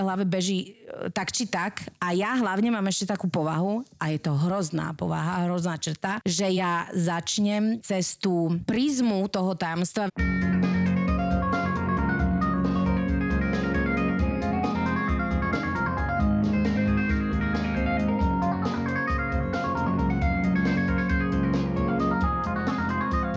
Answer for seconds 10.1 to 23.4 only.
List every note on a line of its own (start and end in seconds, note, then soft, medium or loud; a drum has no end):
10.18 10.29 F#1 medium
10.18 11.96 F#2 medium
10.18 10.42 A#4 medium
10.18 kick loud
10.18 closed hi-hat medium
10.42 10.51 F#1 medium
10.42 12.41 F#3 medium
10.42 10.53 F4 medium
10.42 closed hi-hat medium
10.52 10.62 F#1 medium
10.52 10.64 F#4 medium
10.63 11.73 A#3 soft
10.63 10.74 G#4 medium
10.63 snare medium
10.63 closed hi-hat medium
10.74 10.94 F#1 medium
10.74 10.86 A#4 medium
10.86 11.29 C5 medium
10.86 10.96 C5 medium
10.86 closed hi-hat medium
10.97 11.08 C#5 medium
11.08 12.19 C#3 medium
11.08 11.18 D#5 medium
11.08 kick medium
11.08 closed hi-hat medium
11.19 11.41 F5 medium
11.30 11.40 F#1 medium
11.30 12.17 C5 medium
11.30 kick medium
11.30 closed hi-hat medium
11.41 11.50 F#1 medium
11.41 11.53 C#5 medium
11.52 12.22 F4 medium
11.52 11.64 F5 medium
11.52 snare medium
11.52 closed hi-hat medium
11.63 11.73 F#1 medium
11.63 11.77 C#5 medium
11.75 11.84 F1 medium
11.75 12.63 A#3 medium
11.75 11.87 A#4 medium
11.75 closed hi-hat medium
11.86 11.95 F#2 medium
11.86 11.98 C#5 medium
11.97 12.21 C#2 medium
11.97 12.18 F#2 medium
11.97 12.09 A#4 medium
11.97 kick medium
11.97 closed hi-hat medium
12.09 12.19 F#5 medium
12.19 12.38 F1 medium
12.19 13.96 F#2 medium
12.19 12.40 F5 medium
12.19 kick loud
12.19 closed hi-hat medium
12.41 12.51 C#2 medium
12.41 14.19 F#3 medium
12.41 12.53 D#5 medium
12.41 closed hi-hat medium
12.52 12.72 C#2 medium
12.52 12.64 C#5 medium
12.64 13.74 A#3 medium
12.64 12.75 C5 medium
12.64 snare loud
12.64 closed hi-hat medium
12.74 12.94 F#1 medium
12.74 12.85 C#5 medium
12.86 12.96 A#4 medium
12.86 13.29 C5 medium
12.86 kick medium
12.86 closed hi-hat soft
12.96 13.09 C#5 medium
13.06 14.18 C#3 medium
13.06 13.19 C5 medium
13.06 kick medium
13.06 closed hi-hat medium
13.20 13.41 G#4 medium
13.30 14.07 C#2 medium
13.30 14.16 C5 medium
13.30 kick medium
13.30 closed hi-hat medium
13.41 13.53 A#4 medium
13.53 14.17 F4 medium
13.53 13.63 G#4 medium
13.53 snare loud
13.53 closed hi-hat medium
13.63 13.74 A#4 medium
13.74 14.19 A#3 medium
13.74 13.85 C#5 medium
13.74 kick medium
13.74 closed hi-hat soft
13.86 13.97 F5 medium
13.97 14.19 F#2 medium
13.97 14.08 D#5 medium
13.97 closed hi-hat medium
14.08 14.19 A#4 medium
14.19 14.29 F1 medium
14.19 15.06 F3 medium
14.19 14.42 G#3 medium
14.19 14.64 C4 medium
14.19 16.21 C#4 medium
14.19 14.41 G#4 medium
14.19 14.86 G#4 medium
14.19 kick medium
14.19 closed hi-hat medium
14.41 14.51 F1 medium
14.41 15.96 G#3 medium
14.41 14.52 F4 medium
14.41 closed hi-hat medium
14.52 14.62 F1 medium
14.52 14.64 F#4 medium
14.63 14.75 A#3 medium
14.63 14.74 G#4 medium
14.63 snare loud
14.63 closed hi-hat medium
14.75 14.94 F1 medium
14.75 16.20 C4 soft
14.75 14.86 A#4 medium
14.86 15.30 G#4 medium
14.86 14.96 C5 medium
14.86 closed hi-hat medium
14.96 15.08 C#5 medium
15.07 15.52 F3 medium
15.07 15.19 D#5 medium
15.07 kick medium
15.07 closed hi-hat medium
15.19 15.41 F5 medium
15.31 15.40 F1 medium
15.31 16.17 G#4 medium
15.31 kick medium
15.31 closed hi-hat medium
15.42 15.51 F1 medium
15.42 15.52 C#5 medium
15.52 15.74 D#3 medium
15.52 15.63 F5 medium
15.52 snare loud
15.52 closed hi-hat medium
15.63 15.74 F1 medium
15.63 15.74 C#5 medium
15.74 15.85 C2 medium
15.74 15.97 F3 medium
15.74 15.86 A#4 medium
15.74 closed hi-hat medium
15.86 15.96 F2 medium
15.86 15.97 C5 medium
15.96 16.20 F#1 medium
15.96 16.19 F#3 medium
15.96 16.08 G#4 medium
15.96 kick medium
15.96 closed hi-hat medium
16.09 16.19 F5 medium
16.18 16.39 G#1 medium
16.18 17.97 G#2 medium
16.18 16.42 D#5 medium
16.18 kick loud
16.18 closed hi-hat medium
16.42 16.52 D#2 medium
16.42 18.18 G#3 medium
16.42 16.53 C#5 medium
16.42 snare soft
16.42 closed hi-hat medium
16.53 16.73 D#2 medium
16.53 16.65 C5 medium
16.64 16.75 A#3 medium
16.64 16.76 A#4 medium
16.64 snare medium
16.64 closed hi-hat medium
16.75 16.95 G#1 medium
16.75 17.75 C4 soft
16.75 16.87 C5 medium
16.86 17.29 F#4 medium
16.86 16.98 G#4 medium
16.86 kick medium
16.86 closed hi-hat soft
16.97 17.10 C5 medium
17.08 18.17 D#3 medium
17.08 17.20 A#4 medium
17.08 kick medium
17.08 snare soft
17.08 closed hi-hat medium
17.20 17.41 G#4 medium
17.29 18.08 D#2 medium
17.29 17.42 F#4 soft
17.29 kick medium
17.29 closed hi-hat medium
17.41 18.20 G#4 soft
17.41 17.53 A#4 medium
17.53 17.64 C#4 medium
17.53 17.64 G#4 medium
17.53 snare medium
17.53 closed hi-hat medium
17.64 18.20 D#4 soft
17.64 17.74 A#4 medium
17.74 18.18 C4 medium
17.74 17.86 C5 medium
17.74 kick medium
17.74 closed hi-hat medium
17.86 17.97 F5 medium
17.97 18.18 G#2 medium
17.97 18.09 D#5 medium
17.97 closed hi-hat medium
18.08 18.18 A#4 medium
18.19 18.30 F#1 medium
18.19 19.97 F#2 medium
18.19 18.42 A#4 medium
18.19 kick loud
18.19 closed hi-hat medium
18.42 18.52 F#1 medium
18.42 20.42 F#3 medium
18.42 18.52 F4 medium
18.42 closed hi-hat medium
18.52 18.63 F#1 medium
18.52 18.62 F#4 medium
18.62 19.76 A#3 medium
18.62 18.75 G#4 medium
18.62 snare loud
18.62 closed hi-hat medium
18.74 18.95 F#1 medium
18.74 18.86 A#4 medium
18.86 18.98 C5 medium
18.86 19.31 C5 medium
18.86 closed hi-hat medium
18.96 19.07 C#5 medium
19.08 20.21 C#3 medium
19.08 19.18 D#5 medium
19.08 kick medium
19.08 closed hi-hat medium
19.19 19.40 F5 medium
19.32 19.42 F#1 medium
19.32 20.19 C5 medium
19.32 kick medium
19.32 closed hi-hat medium
19.40 19.53 F#1 medium
19.40 19.53 C#5 medium
19.53 20.24 F4 medium
19.53 19.65 F5 medium
19.53 snare loud
19.53 closed hi-hat medium
19.64 19.75 F#1 medium
19.64 19.75 C#5 medium
19.75 19.86 F1 medium
19.75 20.64 A#3 soft
19.75 19.86 A#4 medium
19.75 closed hi-hat medium
19.86 19.97 F#2 medium
19.86 19.98 C#5 medium
19.98 20.23 C#2 medium
19.98 20.20 F#2 medium
19.98 20.10 A#4 medium
19.98 kick medium
19.98 closed hi-hat medium
20.10 20.21 F#5 medium
20.21 20.41 F1 medium
20.21 21.98 F#2 medium
20.21 20.44 F5 medium
20.21 kick loud
20.21 closed hi-hat medium
20.43 20.52 C#2 medium
20.43 22.22 F#3 medium
20.43 20.55 D#5 medium
20.43 closed hi-hat medium
20.53 20.73 C#2 medium
20.53 20.67 C#5 medium
20.65 21.77 A#3 medium
20.65 20.77 C5 medium
20.65 snare loud
20.65 closed hi-hat medium
20.75 20.95 F#1 medium
20.75 20.89 C#5 medium
20.88 21.00 A#4 medium
20.88 21.31 C5 medium
20.88 kick medium
20.88 closed hi-hat soft
20.98 21.09 C#5 medium
21.09 22.22 C#3 medium
21.09 21.21 C5 medium
21.09 kick medium
21.09 closed hi-hat medium
21.21 21.43 G#4 medium
21.32 22.11 C#2 medium
21.32 22.20 C5 medium
21.32 kick medium
21.32 closed hi-hat medium
21.43 21.54 A#4 medium
21.53 22.92 F4 medium
21.53 21.66 G#4 medium
21.53 snare loud
21.53 closed hi-hat medium
21.66 21.78 A#4 medium
21.76 22.23 A#3 medium
21.76 21.88 C#5 medium
21.76 kick medium
21.76 closed hi-hat medium
21.88 22.00 F5 medium
21.99 22.22 F#2 medium
21.99 22.12 D#5 medium
21.99 snare soft
21.99 closed hi-hat medium
22.11 22.23 A#4 medium
22.21 22.32 F1 medium
22.21 23.12 F3 medium
22.21 22.46 G#4 medium
22.21 kick loud
22.21 closed hi-hat medium
22.43 22.54 F1 medium
22.43 23.37 G#3 medium
22.43 22.56 F4 medium
22.43 closed hi-hat medium
22.56 22.66 F1 medium
22.56 22.68 F#4 medium
22.67 23.37 C4 soft
22.67 22.79 G#4 medium
22.67 snare loud
22.67 closed hi-hat medium
22.78 22.98 F1 medium
22.78 22.90 A#4 medium
22.89 23.01 F#4 medium
22.89 23.02 C5 medium
22.89 closed hi-hat medium
23.01 23.34 G#4 soft
23.01 23.12 C#5 medium
23.11 23.37 F3 medium
23.11 23.23 D#5 medium
23.11 kick medium
23.11 closed hi-hat medium
23.23 23.37 F5 medium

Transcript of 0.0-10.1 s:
hlave beží e, tak či tak a ja hlavne mám ešte takú povahu a je to hrozná povaha, hrozná črta, že ja začnem cez tú prízmu toho tajomstva